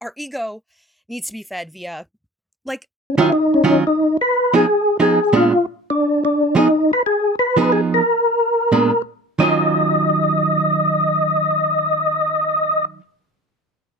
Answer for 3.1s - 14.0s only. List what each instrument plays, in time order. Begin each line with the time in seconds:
3.18 hollow-body jazz guitar D#3 F#3 C#4 F4, tonewheel organ E4
3.32 tonewheel organ D#4
3.54 tonewheel organ C#4
3.64 hollow-body jazz guitar D#3 F#3 C#4 F4
3.87 tonewheel organ D#4
4.21 tonewheel organ B4
4.54 hollow-body jazz guitar F3 B3 D#4 G#4, tonewheel organ G#4
5.00 hollow-body jazz guitar F3 B3 D#4 G#4, tonewheel organ G#4
5.33 hollow-body jazz guitar A#2 G#3 B3 D4, tonewheel organ F4
5.90 tonewheel organ D4
6.25 tonewheel organ D4
6.55 hollow-body jazz guitar F3 B3 D#4 G#4, tonewheel organ D#4
6.93 tonewheel organ B4
7.06 tonewheel organ G#4
7.39 tonewheel organ B4
7.57 hollow-body jazz guitar F3 B3 D#4 G#4
7.72 tonewheel organ G#4
7.94 tonewheel organ A#4
8.72 hollow-body jazz guitar A#2 G#3 B3 D4
9.39 hollow-body jazz guitar D#3 F#3 C#4 F4, tonewheel organ D#5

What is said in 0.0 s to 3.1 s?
Our ego needs to be fed via, like,